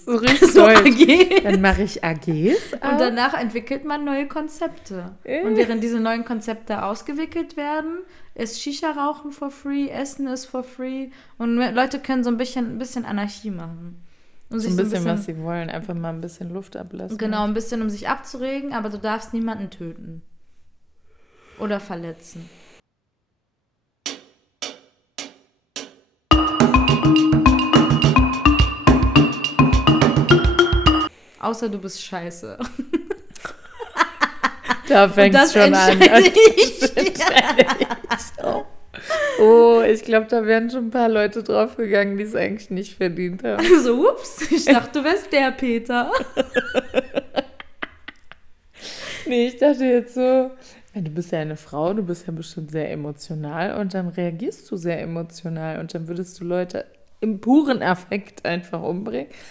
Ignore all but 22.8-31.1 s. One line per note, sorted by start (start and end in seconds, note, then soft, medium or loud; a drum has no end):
24.06 closed hi-hat soft
24.62 closed hi-hat soft
25.18 closed hi-hat soft
25.76 closed hi-hat soft
26.31 26.39 D#4 medium
26.31 kick medium
26.31 closed hi-hat medium
26.31 claves medium
26.47 closed hi-hat soft
26.60 closed hi-hat soft
26.60 high conga medium
26.74 26.82 C4 medium
26.74 kick soft
26.74 closed hi-hat soft
26.88 closed hi-hat medium
26.88 high conga medium
26.88 claves medium
27.03 27.28 D#4 medium
27.03 closed hi-hat soft
27.03 high conga medium
27.16 closed hi-hat soft
27.16 claves medium
27.32 high conga medium
27.46 27.54 C4 medium
27.46 kick medium
27.46 closed hi-hat medium
27.59 closed hi-hat soft
27.59 claves soft
27.73 27.81 D#4 medium
27.73 closed hi-hat soft
27.73 high conga medium
27.90 closed hi-hat soft
27.90 high conga medium
28.02 closed hi-hat medium
28.02 high conga medium
28.02 claves medium
28.16 28.24 C4 medium
28.16 kick medium
28.33 closed hi-hat soft
28.46 28.54 D4 medium
28.46 kick soft
28.46 closed hi-hat soft
28.59 kick medium
28.59 closed hi-hat medium
28.59 claves medium
28.87 28.95 C4 medium
28.87 kick medium
28.87 closed hi-hat soft
28.87 high conga medium
29.03 kick medium
29.16 29.24 D4 medium
29.16 closed hi-hat medium
29.16 high conga medium
29.16 claves medium
29.33 closed hi-hat soft
29.44 closed hi-hat soft
29.44 claves medium
29.59 29.67 C4 medium
29.59 high conga medium
29.73 kick medium
29.73 closed hi-hat medium
29.87 29.95 D#4 medium
29.87 closed hi-hat soft
29.87 high conga medium
29.87 claves medium
30.02 closed hi-hat soft
30.02 high conga medium
30.16 closed hi-hat soft
30.16 high conga medium
30.29 30.39 F4 medium
30.29 closed hi-hat medium
30.29 high conga medium
30.29 claves medium
30.44 kick medium
30.44 closed hi-hat soft
30.59 30.67 F4 medium
30.59 closed hi-hat soft
30.73 kick soft
30.86 30.95 D#4 medium
30.86 kick medium
30.86 closed hi-hat medium
30.86 claves medium
31.01 closed hi-hat soft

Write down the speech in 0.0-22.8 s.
So richtig So deutsch. AG. Dann mache ich AGs. Und auf. danach entwickelt man neue Konzepte. Äh. Und während diese neuen Konzepte ausgewickelt werden, ist Shisha-Rauchen for free, Essen ist for free und Leute können so ein bisschen, ein bisschen Anarchie machen. Um so ein bisschen, was sie wollen. Einfach mal ein bisschen Luft ablassen. Genau, ein bisschen, um sich abzuregen, aber du darfst niemanden töten. Oder verletzen.